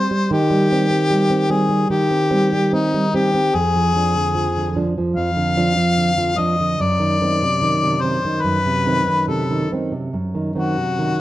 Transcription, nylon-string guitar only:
Already playing: C4
0.11 G3
0.31 D#3
0.51 G3
0.72 G3 C4
0.90 C4
1.10 G3
1.30 C4
1.50 G3 C4
1.70 G3
1.90 D#3
2.11 C4
2.30 G3 C4
2.52 G3
2.73 C4
2.94 G3
3.14 G3 C4
3.35 C4
3.54 F2
3.75 F3
3.96 F3 D4
4.15 D3
4.35 F3
4.57 D3
4.76 F3 D4
4.98 F3
5.16 F2
5.36 D3
5.57 F3 D4
5.77 F3
5.97 D3
6.18 F3
6.38 F3 D4
6.60 D3
6.80 F#2
6.99 D#3
7.22 D#3 C4
7.42 C3
7.62 D#3
7.83 C3
8.02 D#3 C4
8.25 D#3
8.44 F#2
8.66 C3
8.86 D#3 C4
9.07 D#3
9.28 C3
9.50 D#3
9.72 D#3 C4
9.92 C3
10.13 F#2
10.35 D#3
10.56 D#3 C4
10.78 C3
10.99 D#3

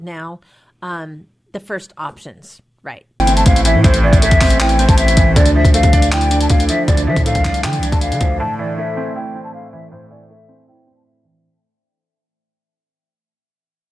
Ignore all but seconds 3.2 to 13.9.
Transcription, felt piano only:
Already playing: A2 E3 A3 C4 E4
3.27 C4
3.65 E3
3.84 A2
4.03 E3
4.22 A3
4.41 C4
4.60 E4
4.79 C4
5.17 E3
5.36 D3
5.55 F3
5.74 A3
5.93 D4
6.12 E4
6.31 D4
6.69 F3
6.88 D3
7.07 F3
7.26 A3
7.45 D4
7.64 E3
7.83 D4
8.21 F3
8.40 A2
8.59 E3
8.78 A3
8.97 C4
9.16 E4
9.35 C4
9.73 E3
9.92 A2
10.11 E3
10.30 A3
10.49 C4
10.68 E4
10.87 C4
11.25 E3

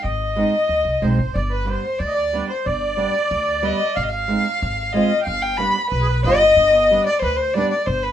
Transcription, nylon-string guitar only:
0.36 G#3 C4 D#4
1.02 G#3 C4 D#4
1.65 G3 B3 D4
2.33 G3 B3 D4
2.97 G3 B3 D4
3.63 G3 B3 D4
4.28 G#3 C4 D#4
4.94 G#3 C4 F4
5.58 G3 B3 D4
6.25 G3 B3 F4
6.91 G3 B3 D4
7.55 G3 B3 D4

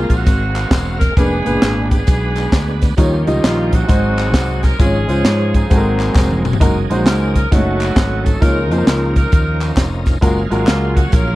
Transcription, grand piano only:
Already playing: A#3 F4 G#4 A#4
1.17 A#3 D4 G#4 B4
1.45 A#2 D4 G#4 B4
2.97 D#3 G3 D#4 F4 C#5
3.27 G3 D#4 F4 D#5
3.88 G#2 G#3 D#4 F#4 C5
4.79 G#2 G#3 C#4 F4 C#5
5.08 G#3 C#4 F4 C5
5.70 G#2 G#3 C4 F#4 A4
5.77 A#4
6.60 G#3 D#4 F#4 A#4
6.90 G#3 D#4 F#4 C5
7.51 G#3 D#4 F#4 C#5
7.57 A3
8.41 C#3 A#3 D#4 F4 C#5
8.70 A#3 D#4 F4 G#4
8.78 A#4
10.21 G#3 F4 F#4 A#4
10.50 G#3 F4 F#4 A#4

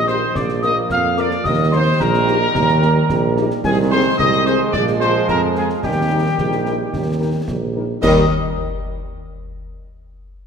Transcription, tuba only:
Already playing: A#1
0.35 A#1
0.91 F2
1.45 D#2
2.00 A#1
2.55 D#2
3.10 A#1
3.64 C2
4.19 C2
4.74 A#1
5.28 F2
5.84 D#2
6.38 A#1
6.93 D#2
7.48 A#1
8.03 D#2

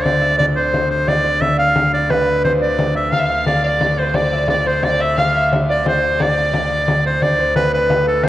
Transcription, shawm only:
0.05 D5
0.38 D5
0.56 C5
0.90 C5
1.08 D5
1.41 E5
1.59 F5
1.94 D5
2.11 B4
2.44 C5
2.62 D5
2.96 E5
3.13 F5
3.47 D5
3.65 D5
3.98 C5
4.15 D5
4.49 D5
4.67 C5
4.84 D5
5.01 E5
5.18 F5
5.70 D5
5.88 C5
6.22 D5
7.06 C5
7.23 D5
7.56 B4
7.74 B4
8.08 A4
8.24 C5

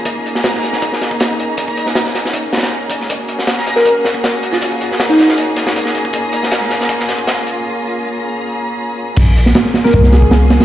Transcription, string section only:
Already playing: A#3 C#4 G#4
0.06 D#4
3.09 A#3 F#4 G#4
6.14 F4
9.17 A#3 C#4 F4 G#4

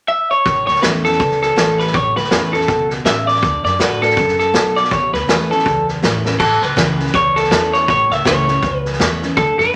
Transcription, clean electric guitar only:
0.08 E5
0.31 C#5
0.67 C#5
0.82 B4
1.05 A4
1.43 A4
1.80 B4
1.95 C#5
2.17 B4
2.53 A4
3.06 E5
3.27 D5
3.65 D5
3.80 B4
4.02 A4
4.39 A4
4.76 D5
4.92 C#5
5.14 B4
5.51 A4
6.40 A4
6.63 B4
7.15 C#5
7.36 A4
7.73 C#5
7.90 C#5
8.12 E5
8.27 C#5
8.78 B4
9.37 A4
9.59 B4

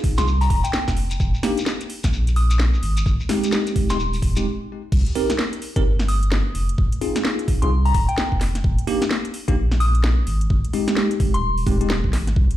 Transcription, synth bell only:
0.18 C6
0.41 A#5
0.50 A#5
0.64 G5
2.36 D#6
3.90 C6
6.09 D#6
7.62 C6
7.85 A#5
7.94 A#5
8.09 G5
9.80 D#6
11.34 C6

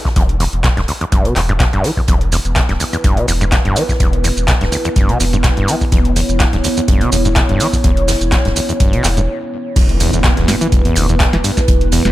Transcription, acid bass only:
0.05 E2
0.16 E2
0.40 E2
0.64 B2
0.77 G2
0.88 D2
1.01 E2
1.12 G2
1.25 B2
1.36 E2
1.49 G2
1.60 B2
1.73 G2
1.84 E3
1.97 E2
2.08 E2
2.32 E2
2.56 B2
2.69 G2
2.80 D2
2.93 E2
3.04 G2
3.17 B2
3.28 E2
3.41 G2
3.52 B2
3.65 G2
3.76 E3
3.89 E2
4.00 E2
4.24 E2
4.48 B2
4.61 G2
4.72 D2
4.85 E2
4.96 G2
5.09 B2
5.20 E2
5.33 G2
5.44 B2
5.57 G2
5.68 E3
5.81 E2
5.92 E2
6.16 E2
6.40 B2
6.53 G2
6.64 D2
6.77 E2
6.88 G2
7.01 B2
7.12 E2
7.25 G2
7.36 B2
7.49 G2
7.60 E3
7.73 E2
7.84 E2
8.08 E2
8.32 B2
8.45 G2
8.56 D2
8.69 E2
8.80 G2
8.93 B2
9.04 E2
9.17 G2
10.00 E2
10.13 E2
10.24 E2
10.37 E2
10.48 G2
10.61 E3
10.72 E1
10.85 E2
10.96 D2
11.09 E2
11.20 E2
11.33 E3
11.44 G2
11.57 E2
11.92 E2
12.05 E2

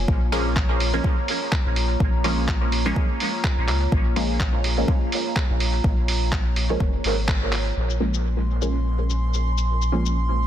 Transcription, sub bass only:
0.08 A#1
1.66 A#1
2.00 A#1
3.58 A#1
3.68 C#2
3.92 A#1
5.50 A#1
5.84 A#1
6.80 F1
7.04 G#1
7.76 A#1

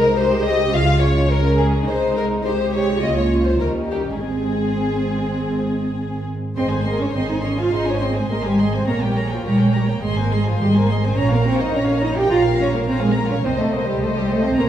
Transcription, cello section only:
Already playing: D#4
0.16 G4
0.73 F4
1.31 C#4
1.88 D#4
2.45 G4
3.02 F4
3.60 D#4
4.19 C4
6.57 C4
6.72 G#3
6.85 A#3
7.00 C#4
7.15 C4
7.30 D#4
7.44 C#4
7.59 F4
7.73 D#4
7.88 C#4
8.03 C4
8.18 G#3
8.32 A#3
8.45 G3
8.60 G#3
8.75 C4
8.88 A#3
9.04 G3
9.17 G#3
9.33 F3
9.46 G3
9.62 G#3
9.76 G3
9.90 A#3
10.04 G#3
10.18 A#3
10.33 G#3
10.47 F3
10.61 G3
10.75 A#3
10.90 G#3
11.04 C4
11.18 C#4
11.32 A#3
11.46 C4
11.61 D#4
11.75 C#4
12.03 D#4
12.17 G4
12.31 F4
12.59 C#4
12.74 A#3
12.87 C4
13.01 G#3
13.16 A#3
13.30 C#4
13.44 C4
13.58 A3
13.72 A#3
13.86 G3
14.00 A3
14.15 G3
14.29 A3
14.44 C4
14.58 A#3

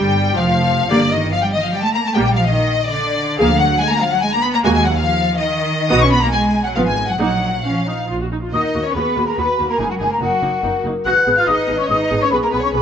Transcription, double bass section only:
Already playing: G1
0.38 F1
0.90 G1
2.15 A#1
3.40 D2
4.64 D#2
5.91 B1
6.75 G#1
7.20 A#1
8.09 A#1
8.53 D#2
8.74 D#2
8.95 D#2
9.17 D#2
9.38 D#2
9.59 D#2
9.80 F#1
10.01 F#1
10.21 F#1
10.43 F#1
10.64 F#1
10.84 F#1
11.05 G#1
11.26 G#1
11.48 G#1
11.69 G#1
11.90 G#1
12.11 G#1
12.32 B1
12.53 B1
12.73 B1

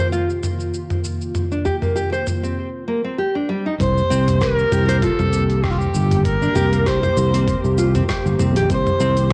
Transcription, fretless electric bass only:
3.80 C2
4.11 C2
4.72 C2
5.19 C2
5.94 G1
6.55 C2
7.17 C2
7.64 C2
8.25 G1
8.39 C2
8.56 A#1
8.70 C2
9.00 C2

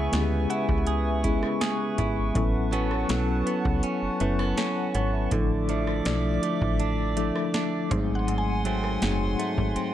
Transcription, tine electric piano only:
Already playing: G#3 B3 C#4 E4 G#4
0.12 G#3 B3 C#4 E4 G4
0.21 G#4
1.23 G#3 B3 C#4 E4 G#4
2.34 F#3 B3 C#4 E4 A4
3.08 F#3 B3 C#4 E4 A4
4.20 F#3 B3 C#4 E4 B4
4.58 A4
4.76 B4
4.95 C#5
5.13 E5
5.31 F3 A3 D4 E4 A4
6.05 F3 A3 D4 E4 A4
7.16 F3 A3 D4 E4 A4
7.90 F#3 A3 C4 D#4 G#4
9.01 F#3 A3 C4 D#4 G#4

